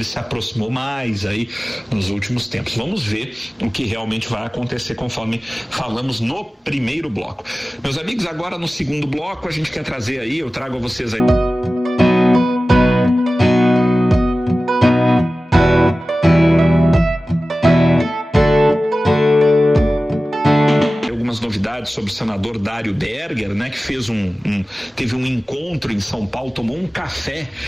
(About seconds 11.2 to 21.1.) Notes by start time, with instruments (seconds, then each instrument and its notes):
Already playing: steel-string acoustic guitar F#3 B3 F#4
11.27 steel-string acoustic guitar B2 F#3, mandolin D#5, kick
11.63 steel-string acoustic guitar B2 F#3
11.85 mandolin D5
11.98 steel-string acoustic guitar B2 F#3 B3 D#4 F#4, mandolin D#5
12.33 steel-string acoustic guitar B2 F#3, mandolin B4
12.69 steel-string acoustic guitar B2 F#3 B3 D#4 F#4, mandolin B4, kick
13.04 steel-string acoustic guitar B2 F#3
13.26 mandolin D5
13.39 steel-string acoustic guitar B2 F#3 B3 D#4 F#4
13.76 mandolin D#5
14.11 steel-string acoustic guitar B2 F#3, mandolin D#5, kick
14.47 steel-string acoustic guitar B2 F#3
14.68 mandolin B4
14.81 steel-string acoustic guitar B2 F#3 B3 D#4 F#4
15.17 steel-string acoustic guitar E2 B2
15.52 steel-string acoustic guitar E2 B2 E3 G3 E4 F#4, mandolin B4, kick
15.87 steel-string acoustic guitar E2 B2
16.09 mandolin D5
16.23 steel-string acoustic guitar E2 B2 E3 G3 E4 F#4
16.58 mandolin E5
16.93 steel-string acoustic guitar E2 B2 E3, mandolin E5, kick
17.27 steel-string acoustic guitar E2 B2 E3
17.50 mandolin D5
17.62 steel-string acoustic guitar E2 B2 E3 G3 E4 F#4, mandolin E5
17.98 steel-string acoustic guitar D3 A3, mandolin A4
18.34 steel-string acoustic guitar D3 A3 D4 F#4, mandolin A4, kick
18.69 steel-string acoustic guitar D3 A3
18.92 mandolin B4
19.05 steel-string acoustic guitar D3 A3 D4 F#4
19.41 mandolin D5
19.75 steel-string acoustic guitar D3 A3, mandolin D5, kick
20.10 steel-string acoustic guitar D3 A3
20.33 mandolin A4
20.45 steel-string acoustic guitar D3 A3 D4 F#4
20.68 snare
20.80 steel-string acoustic guitar D3 A3, snare
21.03 snare